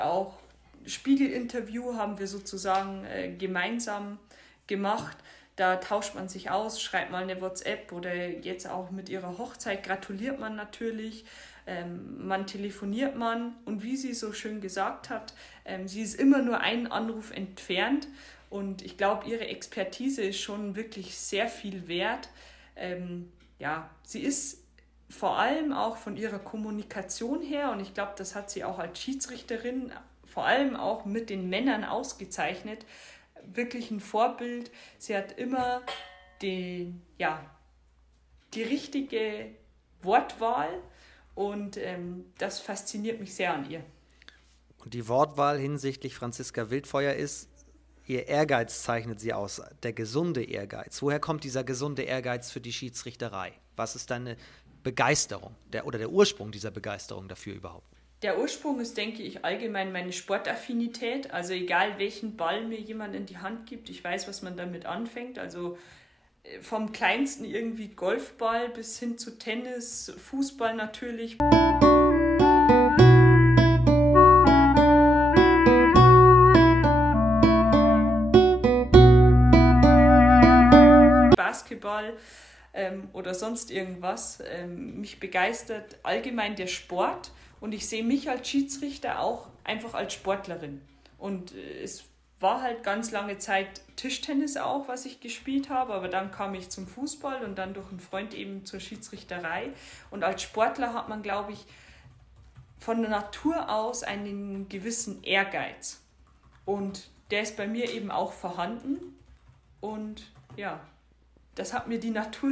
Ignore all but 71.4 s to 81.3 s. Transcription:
Already playing: upright bass B1, clarinet D4
71.52 nylon-string guitar E4
71.81 nylon-string guitar D4, clarinet F#4
72.11 clarinet E4
72.39 clarinet D4, nylon-string guitar F#4
72.69 nylon-string guitar B3
72.97 upright bass B1, clarinet E4, nylon-string guitar F#4
73.57 nylon-string guitar E4
73.87 nylon-string guitar D4
74.15 clarinet F#4
74.44 clarinet C#4, nylon-string guitar E4
74.74 clarinet D4, nylon-string guitar D4
75.33 clarinet E4, nylon-string guitar F#4
75.66 nylon-string guitar B3
75.93 upright bass B1, clarinet F#4, nylon-string guitar F#4
76.54 nylon-string guitar E4, clarinet E4
76.84 nylon-string guitar D4, clarinet D4
77.14 clarinet A3
77.43 nylon-string guitar E4
77.73 nylon-string guitar D4
78.34 nylon-string guitar F#4
78.64 nylon-string guitar B3
78.92 upright bass B1, clarinet B3, nylon-string guitar F#4
79.53 nylon-string guitar E4
79.83 nylon-string guitar D4
80.42 nylon-string guitar E4
80.72 nylon-string guitar D4
81.31 clarinet C#4

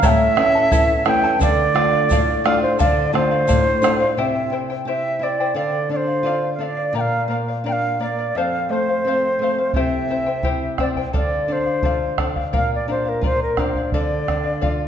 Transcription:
0.03 nylon-string guitar A2, charango E4 A4 C#5 E5 A5, flute G5, bombo low, shaker
0.09 flute E5
0.35 nylon-string guitar E3 A3 C#4, charango E4 A4 E5 A5, bombo rim
0.55 charango E4 A4 A5
0.72 nylon-string guitar E2, charango E4 A4 C#5 E5 A5, bombo low, shaker
1.05 nylon-string guitar E3 A3 C#4, charango E4 A4 E5 A5, flute G5, bombo rim
1.24 charango E4 A4 A5
1.39 nylon-string guitar D3, charango A4 D5 F5, flute D5, bombo low, shaker
1.74 nylon-string guitar A3 D4 F4, charango A4 D5 F5, bombo rim
1.93 charango D5 F5
2.09 nylon-string guitar A2, charango A4 D5 F5, bombo low, shaker
2.44 nylon-string guitar A3 D4 F4, charango A4 D5 F5, flute F5, bombo rim
2.62 flute C5, charango D5 F5
2.79 nylon-string guitar D3, charango A4 D5 F5, flute D5, bombo low, shaker
3.13 nylon-string guitar A3 D4 F4, charango A4 D5 F5, flute C5, bombo rim
3.31 charango D5 F5
3.48 nylon-string guitar A2, charango A4 D5 F5, bombo low, shaker
3.82 nylon-string guitar A3 D4 F4, charango A4 D5 F5, bombo rim, shaker
4.00 charango D5 F5
4.17 nylon-string guitar C3, charango E4 G4 C5 E5 G5, flute E5
4.50 nylon-string guitar E4, charango E4 C5 E5 G5
4.70 charango E4 C5 G5
4.85 charango E4 G4 C5 E5 G5, nylon-string guitar G4, flute E5
5.19 nylon-string guitar E4, charango E4 C5 E5 G5, flute D5
5.40 charango E4 C5 G5
5.54 nylon-string guitar D3, charango A4 D5 F5, flute D5
5.89 nylon-string guitar D4, charango A4 D5 F5, flute D5
5.96 flute C5
6.07 charango D5 F5
6.23 nylon-string guitar F4, charango A4 D5 F5
6.54 flute F5
6.59 nylon-string guitar D4, charango A4 D5 F5
6.63 flute D5
6.77 charango D5 F5
6.93 nylon-string guitar A#2, charango A#4 D5 F5
6.97 flute F5 G5
7.28 nylon-string guitar A#3, charango A#4 D5 F5
7.48 charango D5 F5
7.64 nylon-string guitar D4, charango A#4 D5 F5
7.68 flute F5 G5
8.00 nylon-string guitar A#3, charango A#4 D5 F5, flute D5
8.19 charango D5 F5
8.35 nylon-string guitar F2, charango A4 C5 F5, flute F5
8.69 nylon-string guitar A3, charango A4 C5, flute C5
8.73 charango F5
8.89 charango C5 F5
9.05 nylon-string guitar C4, charango A4 C5 F5
9.39 nylon-string guitar A3, charango A4 C5
9.43 charango F5
9.58 charango C5 F5
9.73 nylon-string guitar C3, charango E4 G4 C5 E5 G5, flute E5, bombo low
10.09 nylon-string guitar C4, charango E4 C5 E5 G5
10.26 charango E4 C5 G5
10.43 nylon-string guitar E4, charango E4 G4 C5 E5 G5, bombo low
10.78 nylon-string guitar C4, charango E4 C5 E5 G5, flute D5, bombo rim, bombo low
10.96 charango E4 C5 G5, bombo low
11.13 nylon-string guitar D3, charango A4 D5 F5, flute D5, bombo low
11.48 nylon-string guitar D4, charango A4 D5 F5
11.52 flute C5
11.66 charango D5 F5
11.83 nylon-string guitar F4, charango A4 D5 F5, bombo low
12.18 nylon-string guitar D4, charango A4 D5 F5, bombo rim, bombo low
12.36 charango D5 F5, bombo low
12.53 nylon-string guitar A#2, charango A#4 D5 F5, flute F5, bombo low
12.75 flute D5
12.88 nylon-string guitar D4, charango A#4 D5 F5, flute C5
13.05 flute A#4, charango D5 F5
13.21 nylon-string guitar F4, charango A#4 D5 F5, flute C5, bombo low
13.42 flute A#4
13.57 nylon-string guitar D4, charango A#4 D5 F5, flute C5, bombo rim, bombo low
13.75 charango D5 F5, bombo low
13.92 nylon-string guitar D3, charango A4 D5 F5, flute D5, bombo low
14.28 nylon-string guitar D4, charango A4 D5 F5, bombo rim, bombo low
14.44 charango D5 F5
14.61 nylon-string guitar F4, charango A4 D5 F5, bombo low

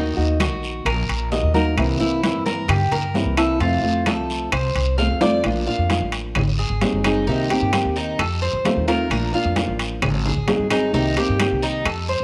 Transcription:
Already playing: upright bass D#2, nylon-string guitar D#3 A#3 D#4 F#4, cuban tres D#4
0.17 upright bass D#2, nylon-string guitar A#3 D#4 F#4, high conga
0.40 nylon-string guitar D#3 A#3 D#4 F#4, cuban tres F#4, high conga, high timbale, short guiro, claves
0.51 upright bass A#1
0.63 high conga, short guiro
0.85 upright bass A#1, cuban tres A#4, muted nylon-string guitar stroke, high conga, high timbale, long guiro, claves
1.08 upright bass A#1, high conga, high timbale
1.32 nylon-string guitar D#3 A#3 D#4 F#4, cuban tres D#5, high conga, low timbale, short guiro
1.43 upright bass D#2
1.54 nylon-string guitar A#3 D#4 F#4, cuban tres A#4, high conga, short guiro
1.77 upright bass C2, nylon-string guitar C3 E3 A#3 C4 E4, high conga, high timbale, long guiro, claves
2.00 upright bass C2, nylon-string guitar E3 A#3 C4 E4, cuban tres E4, high conga
2.23 nylon-string guitar E3 A#3 C4 E4, high conga, high timbale, short guiro
2.34 upright bass G2
2.46 cuban tres A#4, high conga, short guiro
2.68 upright bass G2, cuban tres G4, muted nylon-string guitar stroke, high conga, low conga, high timbale, long guiro, claves
2.92 upright bass G2, cuban tres A#4, high conga, low conga, high timbale
3.14 nylon-string guitar E3 A#3 C4 E4, high conga, low timbale, short guiro
3.26 upright bass C2
3.37 nylon-string guitar E3 A#3 C4 E4, cuban tres A4, high conga, high timbale, short guiro, claves
3.60 upright bass F2, nylon-string guitar C3 F3 A3 C4 F4, cuban tres F4, high conga, high timbale, long guiro
3.83 upright bass F2, nylon-string guitar F3 A3 C4 F4, high conga
4.06 nylon-string guitar F3 A3 C4 F4, cuban tres A4, high conga, high timbale, short guiro, claves
4.18 upright bass C2
4.30 high conga, short guiro
4.52 upright bass C2, cuban tres C5, muted nylon-string guitar stroke, high conga, high timbale, long guiro, claves
4.75 upright bass C2, high conga, high timbale
4.98 nylon-string guitar F3 A3 C4 F4, cuban tres F5, high conga, low timbale, short guiro
5.10 upright bass F2
5.21 nylon-string guitar F3 A3 C4 F4, cuban tres D5, high conga, high timbale, short guiro
5.44 upright bass A#1, nylon-string guitar F3 A#3 D4 F4, high conga, high timbale, long guiro, claves
5.67 nylon-string guitar A#3 D4 F4, cuban tres F5, high conga
5.78 upright bass F2
5.90 nylon-string guitar F3 A#3 D4 F4, high conga, high timbale, low timbale, short guiro
6.00 upright bass A1
6.12 high conga, high timbale, short guiro
6.35 upright bass G#1, muted nylon-string guitar stroke, high conga, low conga, high timbale, long guiro, claves
6.59 cuban tres G#4, high conga
6.70 upright bass G#1
6.81 nylon-string guitar F#3 C4 D#4 G#4, high conga, high timbale, low timbale, short guiro
6.93 upright bass F#1
7.04 nylon-string guitar F#3 C4 D#4 G#4, cuban tres D#4, high conga, high timbale, short guiro, claves
7.27 upright bass C2, nylon-string guitar C3 D#3 A#3 C4 G4, cuban tres D#4, long guiro
7.50 nylon-string guitar D#3 A#3 C4 G4, cuban tres G4, high conga, high timbale
7.61 upright bass G2
7.73 nylon-string guitar D#3 A#3 C4 G4, high conga, high timbale, low timbale, short guiro, claves
7.85 upright bass D#2
7.96 cuban tres D#4, short guiro
8.19 upright bass F2, cuban tres A4, muted nylon-string guitar stroke, high conga, high timbale, long guiro, claves
8.42 cuban tres C5, high conga
8.53 upright bass F2
8.65 nylon-string guitar D#3 A3 C4 F4, high conga, high timbale, low timbale, short guiro
8.76 upright bass D#2
8.88 nylon-string guitar D#3 A3 C4 F4, cuban tres A#4, high timbale, short guiro
9.10 upright bass A#1, nylon-string guitar F3 A#3 D4 F4, high conga, high timbale, long guiro, claves
9.33 nylon-string guitar A#3 D4 F4, cuban tres F5, high conga
9.45 upright bass F2
9.56 nylon-string guitar F3 A#3 D4 F4, high conga, high timbale, low timbale, short guiro
9.68 upright bass A1
9.79 high conga, high timbale, short guiro
10.02 upright bass G#1, muted nylon-string guitar stroke, high conga, low conga, high timbale, long guiro, claves
10.25 cuban tres G#4, high conga, low conga
10.37 upright bass G#1
10.48 nylon-string guitar F#3 C4 D#4 G#4, high conga, high timbale, low timbale, short guiro
10.59 upright bass G#1
10.70 nylon-string guitar F#3 C4 D#4 G#4, cuban tres D#4, high conga, high timbale, short guiro, claves
10.93 upright bass C2, nylon-string guitar C3 D#3 A#3 C4 G4, cuban tres D#4, long guiro
11.17 nylon-string guitar D#3 A#3 C4 G4, cuban tres G4, high conga, high timbale
11.29 upright bass G2
11.40 nylon-string guitar D#3 A#3 C4 G4, high conga, high timbale, low timbale, short guiro, claves
11.51 upright bass C2
11.62 cuban tres D#4, short guiro
11.85 upright bass F2, cuban tres A4, muted nylon-string guitar stroke, high conga, high timbale, long guiro, claves
12.09 cuban tres C5, high conga
12.20 upright bass F2

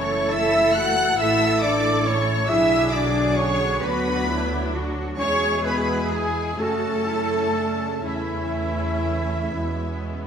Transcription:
Already playing: double bass section F#1, trombone section E3 A3, viola section A3 E4, french horn section C#4, cello section A4, trumpet section C#5, violin section C#5 C#6, flute section C#5, oboe C#5, clarinet C#5
0.30 french horn section E4, trumpet section E5, oboe E5, clarinet E5, flute section E5, violin section E5 E6
0.74 french horn section F#4, oboe F#5, trumpet section F#5, clarinet F#5, violin section F#5 F#6, flute section F#5
1.17 double bass section A1, viola section A3 E4, french horn section E4, cello section A4, clarinet E5, trumpet section E5, oboe E5, violin section E5 E6, flute section E5
1.62 french horn section D4, clarinet D5, trumpet section D5, oboe D5, violin section D5 D6, flute section D5
2.05 french horn section C#4, clarinet C#5, trumpet section C#5, flute section C#5, oboe C#5, violin section C#5 C#6
2.47 double bass section B1, trombone section D3 F#3, viola section F#3 D4, french horn section E4, cello section G#4, clarinet E5, violin section E5 E6, trumpet section E5, oboe E5, flute section E5
2.91 french horn section D4, flute section D5, violin section D5 D6, trumpet section D5, oboe D5, clarinet D5
3.35 french horn section C#4, trumpet section C#5, violin section C#5 C#6, flute section C#5, oboe C#5, clarinet C#5
3.80 double bass section D2, viola section F#3 D4, french horn section B3, cello section F#4, trumpet section B4, flute section B4, violin section B4 B5, oboe B4, clarinet B4
4.27 cello section E4
4.73 cello section F#4
5.17 double bass section E2, trombone section B2 G#3, viola section G#3 E4, french horn section C#4, cello section G#4, trumpet section C#5, flute section C#5, oboe C#5, violin section C#5 C#6, clarinet C#5
5.63 french horn section B3, flute section B4, trumpet section B4, clarinet B4, oboe B4, violin section B4 B5
6.10 french horn section G#3, flute section G#4, violin section G#4 G#5, clarinet G#4, trumpet section G#4, oboe G#4
6.57 double bass section F#2, trombone section C#3 A3, french horn section A3, viola section A3 C#4, cello section F#4, flute section A4, trumpet section A4, clarinet A4, oboe A4, violin section A4 A5
7.08 cello section E4
7.56 cello section D4
8.03 double bass section E2, french horn section E3, viola section A3 C#4, cello section C#4, flute section E4, clarinet E4, trumpet section E4, violin section E4 E5, oboe E4
9.54 double bass section E2, trombone section B2 G#3, viola section G#3 B3

